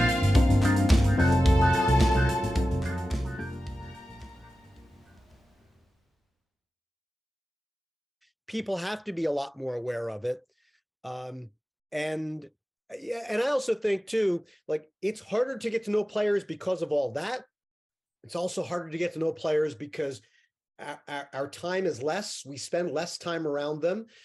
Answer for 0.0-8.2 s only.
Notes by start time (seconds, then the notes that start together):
Already playing: D#3 F3 A#3 C4 D4 D#4 F4 A#4 F5
0.09 muted clean electric guitar stroke, closed hi-hat
0.22 G1, muted clean electric guitar stroke, closed hi-hat
0.35 F3 C4 D4 D#4 A#4, muted clean electric guitar stroke, kick, closed hi-hat
0.49 G1, muted clean electric guitar stroke, closed hi-hat
0.62 G2 D#4 F4 A#4, clap, closed hi-hat
0.76 D#4 F4 A#4, closed hi-hat
0.90 G1, muted clean electric guitar stroke, kick, snare, clap
1.04 D#4 F4 A#4, closed hi-hat
1.17 F1 F#3 C4 D#4 F4 F#4 A4 A5, open hi-hat
1.32 closed hi-hat
1.46 muted clean electric guitar stroke, kick, closed hi-hat
1.60 D#4 F#4 A4, closed hi-hat
1.73 D#4 F#4 A4, closed hi-hat
1.87 C2, muted clean electric guitar stroke, closed hi-hat
2.00 muted clean electric guitar stroke, kick, snare, clap
2.14 C2 D#4 F#4 C5, closed hi-hat
2.29 closed hi-hat
2.42 A1, muted clean electric guitar stroke, closed hi-hat
2.55 F#3 C4 D#4 F4 A4, muted clean electric guitar stroke, kick, closed hi-hat
2.70 F1, muted clean electric guitar stroke, closed hi-hat
2.83 F2 D#4 F#4 A4, clap, closed hi-hat
2.97 D#4 F#4 A4, closed hi-hat
3.11 C2, kick, snare, clap
3.25 D#4 F#4 A4, closed hi-hat
3.38 F1 G3 A#3 D4 F4 G4 A4 A#4 A#5, open hi-hat
3.46 A#4
3.53 closed hi-hat
3.66 muted clean electric guitar stroke, kick, closed hi-hat
3.80 D4 G4 A#4, closed hi-hat
3.94 D4 G4 A#4, closed hi-hat
4.09 A#1, closed hi-hat
4.20 muted clean electric guitar stroke, kick, snare, clap
4.35 A#1 D4 G4 C5, closed hi-hat
4.50 closed hi-hat
4.63 G1, muted clean electric guitar stroke, closed hi-hat
4.76 G3 A#3 D4 F4 A#4, muted clean electric guitar stroke, kick, closed hi-hat
4.91 F1, muted clean electric guitar stroke, closed hi-hat
5.03 F2 D4 G4 A#4 F5, clap, closed hi-hat
5.17 D4 G4 A#4 D#5, kick, snare, closed hi-hat
5.31 F2 D5, muted clean electric guitar stroke, kick, snare, clap
5.45 D4 G4 A#4, high tom
5.58 D#1 G3 A#3 D4 F4 G4 A#4 C5, mid tom
5.72 E1, muted clean electric guitar stroke, floor tom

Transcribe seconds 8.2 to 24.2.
people have to be a lot more aware of it. Um and yeah, and I also think too, like it's harder to get to know players because of all that. It's also harder to get to know players because our, our, time is less. We spend less time around them,